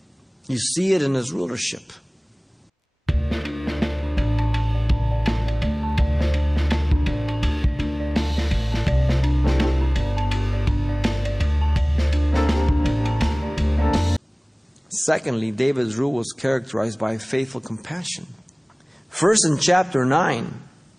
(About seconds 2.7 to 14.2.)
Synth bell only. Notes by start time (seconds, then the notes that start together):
3.08 D5
3.30 C5
3.45 D4
3.67 D5
3.82 A5
4.03 D4
4.17 D5
4.39 A5
4.53 A5
4.75 D5
4.90 D4
5.11 D5
5.26 A5
5.47 D5
5.62 D5
5.83 A5
5.99 D5
6.20 C5
6.34 D4
6.56 D5
6.71 A5
6.92 D4
7.07 D5
7.28 A5
7.43 A5
7.64 D5
7.79 D4
8.00 D5
8.15 A5
8.37 D5
8.51 D5
8.72 A5
8.88 D5
9.09 C5
9.23 D4
9.45 D5
9.60 A5
9.81 D4
9.96 D5
10.17 A5
10.32 A5
10.53 D5
10.67 D4
10.89 D5
11.04 A5
11.25 D5
11.40 D5
11.61 A5
11.76 D5
11.98 C5
12.13 D4
12.34 D5
12.48 A5
12.69 D4
12.84 D5
13.05 A5
13.20 A5
13.42 D5
13.57 D4
13.78 D5
13.93 A5